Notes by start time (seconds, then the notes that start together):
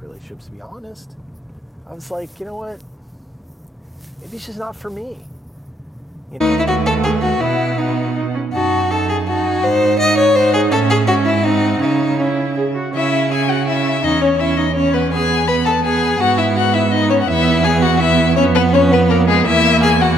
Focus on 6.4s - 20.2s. Already playing: D#2 A3 D#4 B4
6.59 E4
6.68 A3 F#4 B4
6.86 A4
7.04 G#4
7.22 F#4
7.41 B2 B3 E4 F#5
7.78 B3 D#4 F#5
8.16 D#4
8.34 C#4
8.52 F#2 D#4 F#4 A5
8.89 D#4 A4 A5
9.09 G#4
9.26 D#4 F#4 A5
9.45 G#5
9.62 G#2 D#4 C5 F#5
9.99 D#4 D#5 F#5
10.18 C#5
10.35 D#4 C5 F#5
10.54 G#4
10.72 A2 C#4 A4 E5
10.90 G#4
11.07 G#2 C#4 F#4 E5
11.26 E4
11.43 C4 D#4 F#5
11.81 C#3 C#4 D#4 E5
12.18 C#4 E4 E5
12.56 G#4
12.75 F#4
12.94 C#3 C#4 E4 E5
13.31 C#4 G#4 G#5
13.49 F#4 F#5
13.67 C#4 E4 E5
14.03 E2 C#4 D#4 D#5
14.21 C#4 C#5
14.39 C#4 E4 E5
14.57 D#4 D#5
14.75 C#4 C#5
14.94 B3 B4
15.12 B3 G#4 G#5
15.47 B3 B4 B5
15.65 A4 A5
15.84 B3 G#4 G#5
16.20 G#2 B3 F#4 F#5
16.38 E4 E5
16.56 F#4 F#5
16.74 E4 E5
16.91 D#4 D#5
17.10 C#4 C#5
17.21 F#5
17.28 E2 B3 E4 E5
17.64 B3 G#4 G#5
17.82 F#4 F#5
18.00 B3 E4 E5
18.36 F2 B3 C#4 C#5
18.55 B3 B4
18.73 B3 C#4 C#5
18.92 B3 B4
19.10 A#3 A#4
19.28 G#3 G#4
19.46 E2 A#3 E4 E5
19.82 G#4 G#5
20.01 F#4 F#5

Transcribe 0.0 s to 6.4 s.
relationships to be honest, I was like, you know what? Maybe it's just not for me you